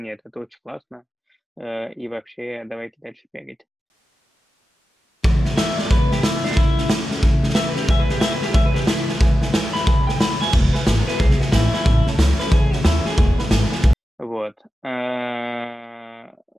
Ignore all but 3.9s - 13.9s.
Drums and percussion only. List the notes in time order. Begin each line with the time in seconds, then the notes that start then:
5.24 kick, snare
5.45 snare
5.58 snare, hi-hat pedal
5.79 snare
5.91 kick, snare
6.12 snare
6.23 snare, hi-hat pedal
6.45 snare
6.51 snare
6.57 kick, snare
6.78 snare
6.90 snare, hi-hat pedal
7.11 snare
7.23 kick, snare
7.43 snare
7.49 snare
7.55 snare, hi-hat pedal
7.76 snare
7.88 kick, snare
8.09 snare
8.21 snare, hi-hat pedal
8.42 snare
8.54 kick, snare
8.75 snare
8.87 snare, hi-hat pedal
9.09 snare
9.21 kick, snare
9.42 snare
9.54 snare, hi-hat pedal
9.75 snare
9.87 kick, snare
10.09 snare
10.21 snare, hi-hat pedal
10.42 snare
10.53 kick, snare, crash
10.75 snare
10.87 snare, hi-hat pedal
11.08 snare
11.20 kick, snare
11.31 snare
11.41 snare
11.52 snare, hi-hat pedal
11.74 snare
11.85 kick, snare
12.07 snare
12.19 snare, hi-hat pedal
12.40 snare
12.51 kick, snare
12.73 snare
12.85 snare, hi-hat pedal
13.06 snare
13.18 kick, snare
13.39 snare
13.51 snare, hi-hat pedal
13.72 snare
13.84 kick, snare